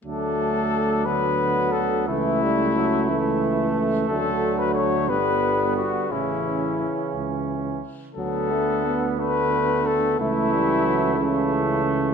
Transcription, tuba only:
X:1
M:6/8
L:1/8
Q:3/8=59
K:D
V:1 name="Tuba" clef=bass
D,,6 | C,,6 | D,,3 G,,,3 | A,,,2 z C,,2 z |
D,,6 | C,,6 |]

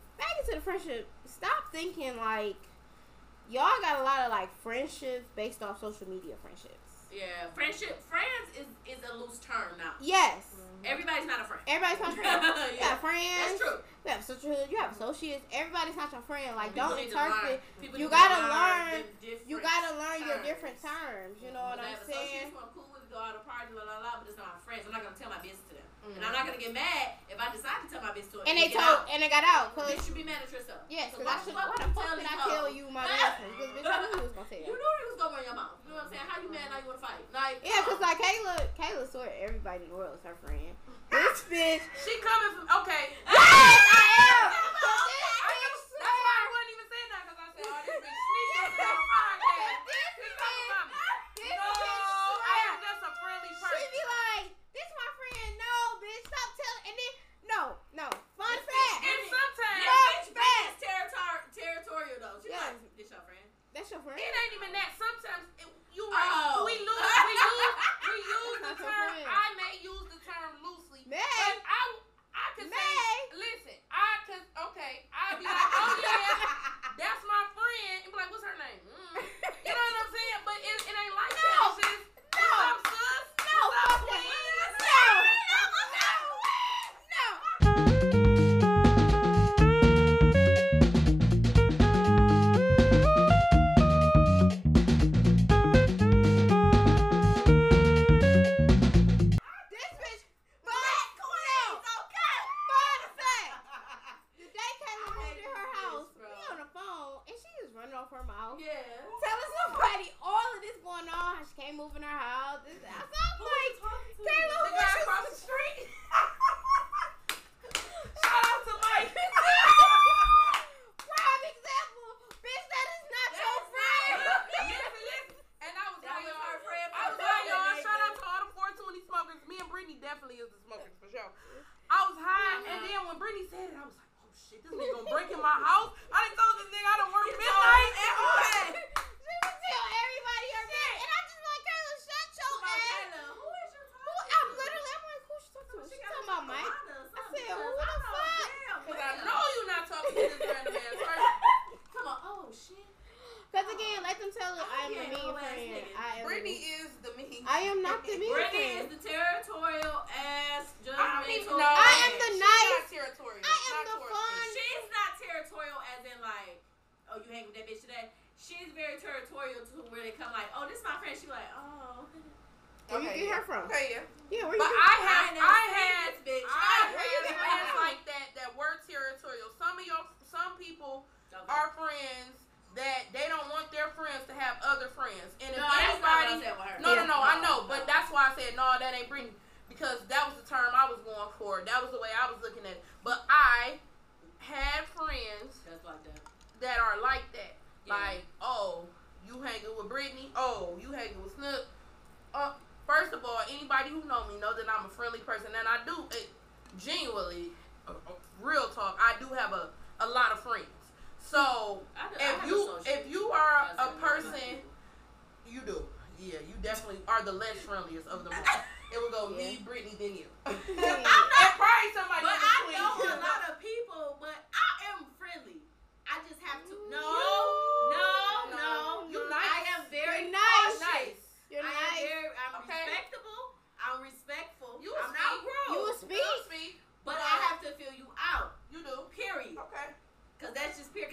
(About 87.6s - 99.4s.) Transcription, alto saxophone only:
X:1
M:4/4
L:1/8
Q:"Swing 16ths" 1/4=122
K:Abmix
V:1 name="Alto saxophone"
A c B2 A2 A2 | B3 d2 z3 | B A3 c2 e f- | f e3 z4 |
A c B2 A2 A2 | B3 d2 z3 |]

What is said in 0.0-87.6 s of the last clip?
back into the friendship, stop thinking like y'all got a lot of like friendships based off social media friendships. Yeah, friendship, friends is is a loose term now. Yes. Everybody's not a friend. Everybody's not friends. You yeah, got friends. that's true. You have sisterhood. You have associates. Everybody's not your friend. Like, People don't need to learn- interpret. you gotta learn You gotta learn your different terms. You know what I'm saying? I'm cool with, go out to party, la la la, but it's not my friends. I'm not gonna tell my business to them, Mm. and I'm not gonna get mad if I decide to tell my business to them. And they get told, and they got out. Cause you should be mad at yourself. yes, So cause I should. Why the fuck did I tell you my business? Because bitch, I knew you was gonna tell. You knew he was gonna run your mouth. You know what I'm saying? How you mad now you wanna fight? Like Yeah, come cause on. like Kayla, Kayla swear everybody in the world is her friend. This bitch. She coming from okay. Yes, I am. I this know, bitch that's why I swear. wasn't even saying that because I said, oh, this bitch sneaking on the podcast. This She coming from me. This No, I am just a friendly She person. be like, this my friend. No, bitch, stop telling. And then, no, no. Fun fact. And sometimes Yeah, is territor- territorial though. She Yes. like, this your friend. That's your friend. it ain't even that. Sometimes it, you right. Oh. We lose. We use. We use the term. I may use the term loosely. May. But I. I could May. say. Listen. I could. Okay. I'd be like, oh yeah, that's my friend. And be like, what's her name? Mm. You know what I'm saying? But it, it ain't like that. It's just, No. What's up, sis? No, What's up, queen? that. No, no, no.